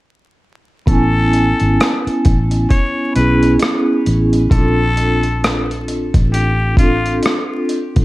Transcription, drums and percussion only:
0.87 kick, closed hi-hat
1.33 closed hi-hat
1.60 closed hi-hat
1.81 cross-stick, closed hi-hat
2.07 closed hi-hat
2.25 kick, closed hi-hat
2.51 closed hi-hat
2.70 kick, closed hi-hat
3.16 closed hi-hat
3.43 closed hi-hat
3.59 cross-stick, closed hi-hat
4.06 closed hi-hat
4.33 closed hi-hat
4.51 kick, closed hi-hat
4.97 closed hi-hat
5.23 closed hi-hat
5.44 cross-stick, closed hi-hat
5.71 closed hi-hat
5.88 closed hi-hat
6.14 kick, closed hi-hat
6.34 closed hi-hat
6.77 kick, closed hi-hat
7.06 closed hi-hat
7.23 cross-stick, closed hi-hat
7.69 closed hi-hat
7.96 kick, closed hi-hat

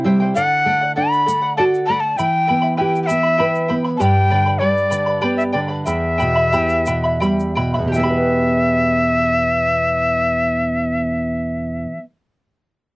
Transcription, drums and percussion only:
0.36 shaker
1.13 shaker
1.29 shaker
1.74 shaker
2.19 shaker
2.96 shaker
3.09 shaker
3.55 shaker
4.01 shaker
4.77 shaker
4.92 shaker
5.40 shaker
5.87 shaker
6.20 shaker
6.53 shaker
6.69 shaker
6.86 shaker
7.22 shaker
7.40 shaker
7.94 shaker

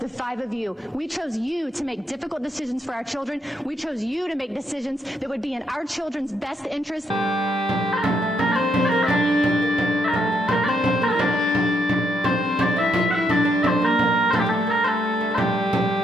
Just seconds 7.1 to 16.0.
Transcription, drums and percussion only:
7.69 frame drum
7.86 frame drum
8.04 frame drum
8.22 frame drum
8.39 frame drum
8.57 frame drum
8.74 frame drum
9.08 frame drum
9.26 frame drum
9.44 frame drum
9.61 frame drum
9.78 frame drum
10.13 frame drum
10.31 frame drum
10.49 frame drum
10.67 frame drum
10.84 frame drum
11.19 frame drum
11.55 frame drum
11.89 frame drum
12.07 frame drum
12.24 frame drum
12.42 frame drum
12.59 frame drum
12.76 frame drum
12.94 frame drum
13.29 frame drum
13.47 frame drum
13.64 frame drum
13.82 frame drum
13.99 frame drum
14.33 frame drum
14.52 frame drum
14.86 frame drum
15.38 frame drum
15.73 frame drum
15.90 frame drum

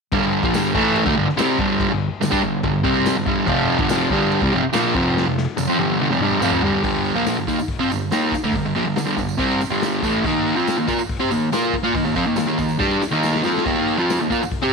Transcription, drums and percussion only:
0.12 kick, crash
0.43 kick
0.54 snare, tambourine, crash
0.75 kick
0.96 crash
1.06 kick
1.29 snare
1.38 snare, tambourine, crash
1.59 kick
1.80 kick, crash
2.22 snare, tambourine, crash
2.32 kick
2.63 kick, crash
2.84 kick
3.05 snare, tambourine, crash
3.27 kick
3.47 kick, crash
3.79 kick
3.89 snare, tambourine, crash
4.10 kick
4.32 crash
4.42 kick
4.73 snare, tambourine, crash
4.95 kick
5.17 snare
5.38 snare
5.58 high tom, tambourine
5.79 high tom
6.00 mid tom
6.11 mid tom
6.20 mid tom
6.31 mid tom
6.41 mid tom, tambourine
6.52 floor tom
6.62 floor tom
6.72 floor tom
6.84 kick, open hi-hat, tambourine
7.05 open hi-hat
7.17 tambourine
7.25 snare, open hi-hat, tambourine
7.47 kick, open hi-hat, tambourine
7.59 tambourine
7.68 kick, open hi-hat
7.82 tambourine
7.90 open hi-hat, tambourine
8.11 snare, open hi-hat, tambourine
8.32 kick, open hi-hat, tambourine
8.45 tambourine
8.53 kick, open hi-hat, tambourine
8.75 open hi-hat
8.96 snare, open hi-hat, tambourine
9.17 kick, snare, open hi-hat, tambourine
9.29 tambourine
9.39 kick, open hi-hat
9.51 tambourine
9.60 open hi-hat, tambourine
9.81 snare, open hi-hat, tambourine
9.93 tambourine
10.03 kick, open hi-hat, tambourine
10.24 kick, open hi-hat, tambourine
10.46 open hi-hat
10.57 tambourine
10.67 snare, open hi-hat, tambourine
10.88 kick, snare, open hi-hat, tambourine
10.98 tambourine
11.09 kick, open hi-hat
11.20 tambourine
11.31 open hi-hat, tambourine
11.52 snare, open hi-hat, tambourine
11.73 kick, open hi-hat
11.85 tambourine
11.95 kick, open hi-hat, tambourine
12.05 tambourine
12.15 kick, open hi-hat, tambourine
12.25 tambourine
12.36 snare, open hi-hat, tambourine
12.58 kick, open hi-hat, tambourine
12.69 tambourine
12.80 kick, snare, tambourine
12.91 tambourine
13.02 snare, tambourine
13.14 tambourine
13.23 snare, tambourine
13.35 snare
13.43 snare, tambourine
13.55 snare, tambourine
13.66 kick, open hi-hat, tambourine
13.87 open hi-hat
13.99 tambourine
14.09 snare, open hi-hat, tambourine
14.30 kick, open hi-hat, tambourine
14.43 tambourine
14.51 kick, open hi-hat
14.64 tambourine

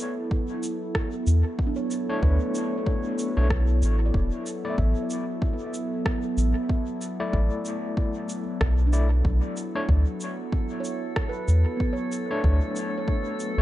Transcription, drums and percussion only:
0.31 kick
0.63 shaker
0.95 kick, cross-stick
1.27 shaker
1.59 kick
1.91 shaker
2.23 kick
2.55 shaker
2.86 kick
3.19 shaker
3.50 kick, cross-stick
3.82 shaker
4.14 kick
4.46 shaker
4.78 kick
5.10 shaker
5.42 kick
5.74 shaker
6.06 kick, cross-stick
6.38 shaker
6.69 kick
7.01 shaker
7.33 kick
7.65 shaker
7.97 kick
8.29 shaker
8.61 kick, cross-stick
8.93 shaker
9.25 kick
9.57 shaker
9.89 kick
10.20 shaker
10.52 kick
10.84 shaker
11.16 kick, cross-stick
11.48 shaker
11.80 kick
12.12 shaker
12.44 kick
12.76 shaker
13.08 kick
13.40 shaker

